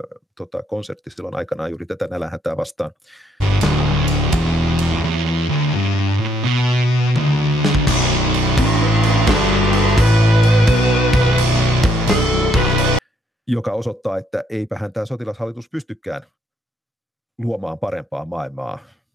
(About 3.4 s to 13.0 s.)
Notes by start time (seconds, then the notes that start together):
Already playing: G1
3.40 G2
3.61 D1 D2, snare, ride
4.08 ride
4.32 E1 E2, kick, ride
4.79 ride
5.04 E2
5.51 D2
5.77 G2
6.21 A2
6.47 B2
7.16 D2, high tom
7.65 snare
7.75 kick
7.87 B0 B1, kick, crash
8.34 crash
8.57 A1 A2 D4 B4, kick, crash
8.82 D4 B4
9.03 D4, crash
9.08 B4
9.27 G1 G2 F#4 A4, kick, snare, crash
9.52 F#4 A4
9.73 F#4, crash
9.78 A4
9.87 snare
9.97 A1 A2 B4, kick, crash
10.43 crash
10.67 B1 B2, kick, crash
11.13 B0 B1, kick, crash
11.38 crash
11.83 A1 A2, kick, crash
12.07 B0 B1 A4, snare, crash
12.54 B0 B1 B4, kick, crash
12.68 snare
12.78 crash